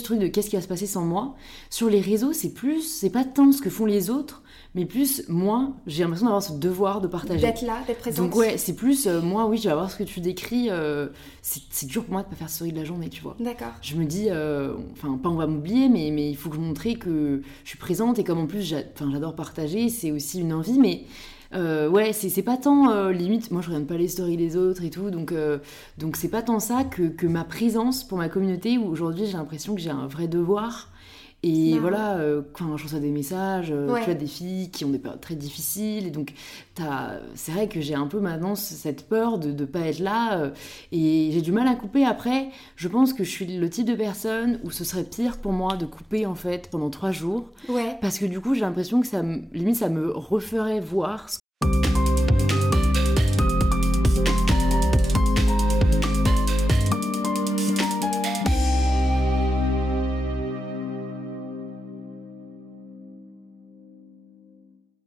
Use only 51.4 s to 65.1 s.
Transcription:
51.61 C2 C3 D3 G3 C4 D4 G4 C5 D6, kick, closed hi-hat
51.73 closed hi-hat
51.84 C2 C5, kick, snare, clap, closed hi-hat
51.94 D3 G3 C4 G4 C5 C6, closed hi-hat
52.06 closed hi-hat
52.17 closed hi-hat
52.28 G2, kick
52.38 D3 G3 C4 G4 C5, closed hi-hat
52.50 D#6, snare, clap, closed hi-hat
52.61 closed hi-hat
52.71 C2 D3 G3 C4 G4 C5 D5 D6, kick, closed hi-hat
52.83 closed hi-hat
52.94 C5, closed hi-hat
53.06 closed hi-hat
53.17 G2 D#5, kick, closed hi-hat
53.22 closed hi-hat
53.28 closed hi-hat
53.33 closed hi-hat
53.37 F1 F3 G#3 C4 G4 C5 D#6, kick, closed hi-hat
53.49 closed hi-hat
53.61 F1, kick, closed hi-hat
53.70 F3 G#3 C4 G4 C5 D6, closed hi-hat
53.83 closed hi-hat
53.94 G#1, closed hi-hat
54.05 F1, kick, open hi-hat
54.15 F3 G#3 C4 G4 C5, closed hi-hat
54.27 C6, snare, clap, closed hi-hat
54.38 closed hi-hat
54.48 F1 F3 G#3 C4 G4 C5 D5 A#5, kick, snare, clap, closed hi-hat
54.60 closed hi-hat
54.71 A#5, closed hi-hat
54.82 C2, closed hi-hat
54.92 F1 F3 G#3 C4 G4 C5, kick, closed hi-hat
54.99 closed hi-hat
55.04 closed hi-hat
55.10 closed hi-hat
55.14 G#1 D#3 G#3 C4 D#4 G#4 C5 C6, kick, closed hi-hat
55.26 closed hi-hat
55.37 G#1 C5, kick, snare, clap, closed hi-hat
55.47 D#3 G#3 C4 G#4 C5 A#5, closed hi-hat
55.59 closed hi-hat
55.70 closed hi-hat
55.81 G#1, kick
55.91 D#3 G#3 C4 G#4 C5, closed hi-hat
56.03 D6, snare, clap, closed hi-hat
56.14 closed hi-hat
56.24 G#1 D#3 G#3 C4 G#4 C5 D5 C6, kick, closed hi-hat
56.37 closed hi-hat
56.47 C5, closed hi-hat
56.59 closed hi-hat
56.70 G2 D#5, kick, closed hi-hat
56.75 closed hi-hat
56.81 closed hi-hat
56.86 closed hi-hat
56.90 G3 A#3 D4 A#4 D5 D6, closed hi-hat
57.02 closed hi-hat
57.14 closed hi-hat
57.23 G3 A#3 D4 A#4 D5 C6, closed hi-hat
57.36 closed hi-hat
57.47 closed hi-hat
57.58 open hi-hat
57.67 G3 A#3 D4 A#4 D5, closed hi-hat
57.76 A#5, snare, closed hi-hat
57.81 clap, closed hi-hat
57.91 closed hi-hat
58.00 G3 A#3 D4 A#4 D5 G#5, closed hi-hat
58.13 closed hi-hat
58.24 F5, closed hi-hat
58.35 closed hi-hat
58.40 G3 C4
58.46 C2 C3 C4 D#4 G4 D#5 G5, kick, crash
58.51 C5

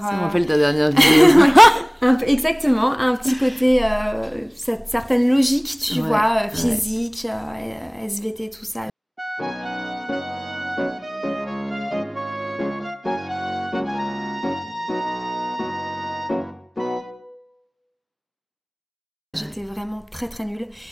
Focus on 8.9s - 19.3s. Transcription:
9.18 F#5
9.39 B1 B2 D#3 B3 C#4 D#4 F#4 G#5
9.63 F#5
10.08 F#1 B2 D#3 B3 C#4 D#4 F#4 F#5
10.77 B1 B2 D#3 B3 C#4 D#4 F#4
11.00 B1 D#5
11.23 C#2 C#3 F3 G#3 C#4 F4
11.46 C#5
11.69 F5
11.91 G#1 C#3 F3 G#3 C#4 F4 D#5
12.14 C#5
12.58 C#2 C#3 F3 G#3 C#4 F4
12.81 F5
13.04 F#1 C#3 F#3 A#3 C#4 F#4 G#5
13.27 F#5
13.72 C#2 C#3 F#3 A#3 C#4 F#4 F#5
13.85 G#5
13.98 A#5
14.42 F#1 C#3 F#3 A#3 C#4 F#4
14.66 A1
14.88 B1 B2 F#3 B3 D#4 F#4
15.59 F#1 B2 F#3 B3 D#4 F#4
16.29 F#1 C#3 E3 A#3 C#4 E4 F#4
16.76 B1 B2 F#3 B3 D#4 F#4 B4 B5

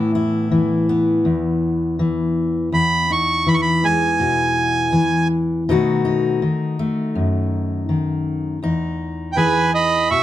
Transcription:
Already playing: A2 E3 B3 E4
0.15 E4
0.51 E3
0.89 B3
1.25 E2
1.99 E3
2.72 E2 B5
3.10 D#4 C#6
3.46 E3 B5
3.54 C#6
3.62 B5
3.84 G#3 G#5
4.20 B2
4.92 E3
5.69 B2 D#3 A3 D#4 F#4
6.05 D#4
6.42 D#3
6.79 A3
7.15 F#2
7.89 D#3
8.62 E2 D#4
9.33 G5
9.37 E3 G#4 B4 G#5
9.74 D#5 B5
10.10 B2 E5 C#6

